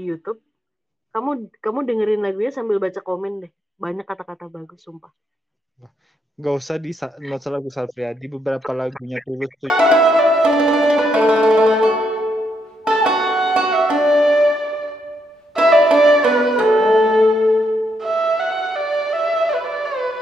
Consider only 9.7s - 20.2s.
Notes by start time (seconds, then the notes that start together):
Already playing: F#5
9.78 E4 E5
9.86 F#5
9.91 E4 E5
10.13 E5
10.19 D5
10.26 E5
10.45 D4 D5
10.53 D4
10.60 D4
10.68 D4
10.73 D4
10.83 D4
10.90 D4
10.98 D4 B4
11.14 A3 A4
11.21 A3
11.29 A3
11.36 A3
11.43 A3
11.51 A3
11.57 A3
11.66 A3
11.83 F#4
12.86 A4 A5
13.05 F#4 F#5
13.56 F#4 F#5
13.73 E5
13.89 D4 D5
15.57 E4 E5
15.72 D5
15.89 D4 D5
16.24 B3 B4
16.57 F#3 A4
16.91 A3
18.03 E5
18.40 F#5
18.76 D5
19.13 E5
19.49 D5
19.54 B4
19.64 D5
19.85 B4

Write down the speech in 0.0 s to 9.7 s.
YouTube, kamu kamu dengerin lagunya sambil baca komen deh. Banyak kata-kata bagus, sumpah. nggak usah di nggak usah lagu Sal Priadi beberapa lagunya Tulus tuh